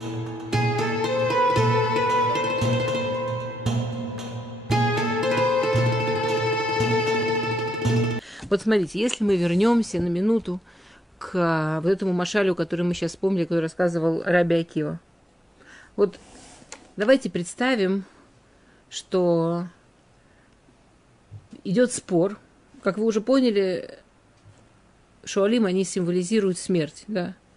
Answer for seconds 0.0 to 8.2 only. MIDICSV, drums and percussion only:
0, 0, Header, 1, 3, 480
1, 0, Start_track
1, 0, Tempo, 522648
1, 483, Time_signature, 4, 2, 24, 8
1, 7524, End_track
2, 0, Start_track
2, 0, Title_t, "Darbuka"
2, 8, Note_on_c, 9, 63, 59
2, 100, Note_off_c, 9, 63, 0
2, 125, Note_on_c, 9, 62, 57
2, 217, Note_off_c, 9, 62, 0
2, 242, Note_on_c, 9, 63, 65
2, 334, Note_off_c, 9, 63, 0
2, 369, Note_on_c, 9, 62, 68
2, 461, Note_off_c, 9, 62, 0
2, 493, Note_on_c, 9, 64, 75
2, 584, Note_off_c, 9, 64, 0
2, 728, Note_on_c, 9, 63, 65
2, 820, Note_off_c, 9, 63, 0
2, 967, Note_on_c, 9, 62, 30
2, 1059, Note_off_c, 9, 62, 0
2, 1441, Note_on_c, 9, 64, 80
2, 1533, Note_off_c, 9, 64, 0
2, 1565, Note_on_c, 9, 62, 31
2, 1657, Note_off_c, 9, 62, 0
2, 1804, Note_on_c, 9, 62, 28
2, 1896, Note_off_c, 9, 62, 0
2, 1925, Note_on_c, 9, 63, 70
2, 2017, Note_off_c, 9, 63, 0
2, 2045, Note_on_c, 9, 62, 25
2, 2137, Note_off_c, 9, 62, 0
2, 2401, Note_on_c, 9, 64, 77
2, 2493, Note_off_c, 9, 64, 0
2, 2642, Note_on_c, 9, 63, 64
2, 2733, Note_off_c, 9, 63, 0
2, 2880, Note_on_c, 9, 62, 26
2, 2972, Note_off_c, 9, 62, 0
2, 3122, Note_on_c, 9, 62, 25
2, 3214, Note_off_c, 9, 62, 0
2, 3359, Note_on_c, 9, 64, 77
2, 3451, Note_off_c, 9, 64, 0
2, 3480, Note_on_c, 9, 62, 25
2, 3571, Note_off_c, 9, 62, 0
2, 3600, Note_on_c, 9, 62, 20
2, 3692, Note_off_c, 9, 62, 0
2, 3725, Note_on_c, 9, 62, 24
2, 3817, Note_off_c, 9, 62, 0
2, 3839, Note_on_c, 9, 63, 67
2, 3930, Note_off_c, 9, 63, 0
2, 4076, Note_on_c, 9, 62, 20
2, 4168, Note_off_c, 9, 62, 0
2, 4313, Note_on_c, 9, 64, 76
2, 4405, Note_off_c, 9, 64, 0
2, 4548, Note_on_c, 9, 63, 60
2, 4640, Note_off_c, 9, 63, 0
2, 4793, Note_on_c, 9, 62, 25
2, 4885, Note_off_c, 9, 62, 0
2, 5275, Note_on_c, 9, 64, 75
2, 5366, Note_off_c, 9, 64, 0
2, 5399, Note_on_c, 9, 62, 27
2, 5491, Note_off_c, 9, 62, 0
2, 5638, Note_on_c, 9, 62, 26
2, 5730, Note_off_c, 9, 62, 0
2, 5757, Note_on_c, 9, 63, 67
2, 5849, Note_off_c, 9, 63, 0
2, 6241, Note_on_c, 9, 64, 77
2, 6333, Note_off_c, 9, 64, 0
2, 6361, Note_on_c, 9, 62, 28
2, 6453, Note_off_c, 9, 62, 0
2, 6485, Note_on_c, 9, 63, 61
2, 6577, Note_off_c, 9, 63, 0
2, 6727, Note_on_c, 9, 62, 28
2, 6819, Note_off_c, 9, 62, 0
2, 6845, Note_on_c, 9, 62, 26
2, 6937, Note_off_c, 9, 62, 0
2, 7211, Note_on_c, 9, 64, 81
2, 7303, Note_off_c, 9, 64, 0
2, 7332, Note_on_c, 9, 62, 27
2, 7424, Note_off_c, 9, 62, 0
2, 7451, Note_on_c, 9, 62, 25
2, 7524, Note_off_c, 9, 62, 0
2, 7524, End_track
3, 0, Start_track
3, 0, Title_t, "Riq"
3, 4, Note_on_c, 9, 54, 44
3, 96, Note_off_c, 9, 54, 0
3, 244, Note_on_c, 9, 54, 19
3, 336, Note_off_c, 9, 54, 0
3, 364, Note_on_c, 9, 54, 17
3, 456, Note_off_c, 9, 54, 0
3, 483, Note_on_c, 9, 54, 56
3, 574, Note_off_c, 9, 54, 0
3, 720, Note_on_c, 9, 54, 47
3, 812, Note_off_c, 9, 54, 0
3, 967, Note_on_c, 9, 54, 18
3, 1059, Note_off_c, 9, 54, 0
3, 1093, Note_on_c, 9, 54, 17
3, 1185, Note_off_c, 9, 54, 0
3, 1213, Note_on_c, 9, 54, 16
3, 1305, Note_off_c, 9, 54, 0
3, 1445, Note_on_c, 9, 54, 57
3, 1537, Note_off_c, 9, 54, 0
3, 1687, Note_on_c, 9, 54, 17
3, 1779, Note_off_c, 9, 54, 0
3, 1924, Note_on_c, 9, 54, 51
3, 2016, Note_off_c, 9, 54, 0
3, 2401, Note_on_c, 9, 54, 65
3, 2493, Note_off_c, 9, 54, 0
3, 2644, Note_on_c, 9, 54, 47
3, 2736, Note_off_c, 9, 54, 0
3, 2886, Note_on_c, 9, 54, 18
3, 2977, Note_off_c, 9, 54, 0
3, 3008, Note_on_c, 9, 54, 19
3, 3100, Note_off_c, 9, 54, 0
3, 3122, Note_on_c, 9, 54, 18
3, 3214, Note_off_c, 9, 54, 0
3, 3362, Note_on_c, 9, 54, 65
3, 3454, Note_off_c, 9, 54, 0
3, 3603, Note_on_c, 9, 54, 18
3, 3695, Note_off_c, 9, 54, 0
3, 3847, Note_on_c, 9, 54, 43
3, 3939, Note_off_c, 9, 54, 0
3, 4323, Note_on_c, 9, 54, 63
3, 4415, Note_off_c, 9, 54, 0
3, 4564, Note_on_c, 9, 54, 48
3, 4656, Note_off_c, 9, 54, 0
3, 4810, Note_on_c, 9, 54, 17
3, 4902, Note_off_c, 9, 54, 0
3, 4928, Note_on_c, 9, 54, 17
3, 5020, Note_off_c, 9, 54, 0
3, 5043, Note_on_c, 9, 54, 19
3, 5135, Note_off_c, 9, 54, 0
3, 5286, Note_on_c, 9, 54, 56
3, 5378, Note_off_c, 9, 54, 0
3, 5529, Note_on_c, 9, 54, 17
3, 5621, Note_off_c, 9, 54, 0
3, 5772, Note_on_c, 9, 54, 49
3, 5864, Note_off_c, 9, 54, 0
3, 6246, Note_on_c, 9, 54, 62
3, 6338, Note_off_c, 9, 54, 0
3, 6369, Note_on_c, 9, 54, 17
3, 6461, Note_off_c, 9, 54, 0
3, 6489, Note_on_c, 9, 54, 46
3, 6581, Note_off_c, 9, 54, 0
3, 6732, Note_on_c, 9, 54, 17
3, 6824, Note_off_c, 9, 54, 0
3, 6850, Note_on_c, 9, 54, 18
3, 6942, Note_off_c, 9, 54, 0
3, 6970, Note_on_c, 9, 54, 18
3, 7061, Note_off_c, 9, 54, 0
3, 7208, Note_on_c, 9, 54, 65
3, 7299, Note_off_c, 9, 54, 0
3, 7326, Note_on_c, 9, 54, 17
3, 7418, Note_off_c, 9, 54, 0
3, 7524, End_track
0, 0, End_of_file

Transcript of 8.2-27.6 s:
Вот смотрите, если мы вернемся на минуту к а, вот этому машалю, который мы сейчас вспомнили, который рассказывал Раби Акива. Вот давайте представим, что идет спор. Как вы уже поняли, Шуалим, они символизируют смерть, да.